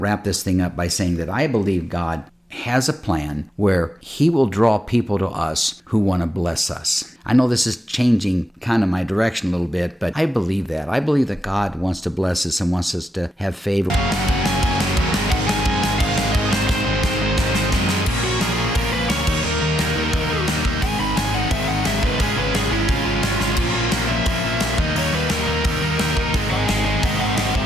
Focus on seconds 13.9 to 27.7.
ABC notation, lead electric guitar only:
X:1
M:4/4
L:1/16
Q:1/4=174
K:Abmix
V:1 name="Lead electric guitar"
f3 g3 a4 z6 | g2 a6 f4 e2 c2 | c12 z4 | z2 G2 A4 B2 _c2 d4 |
B12 z4 | a2 _c'2 a2 g2 _f2 g2 f2 _c2 | A2 _c2 A2 _F2 =F8- | F4 z2 _f8 e2 |
d2 _c2 B12 | z2 [ea]2 [ea]2 [ea]2 [eg]2 [eg]2 [eg]2 [c_f]2 |]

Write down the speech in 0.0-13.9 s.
wrap this thing up by saying that I believe God has a plan where He will draw people to us who want to bless us. I know this is changing kind of my direction a little bit, but I believe that. I believe that God wants to bless us and wants us to have favor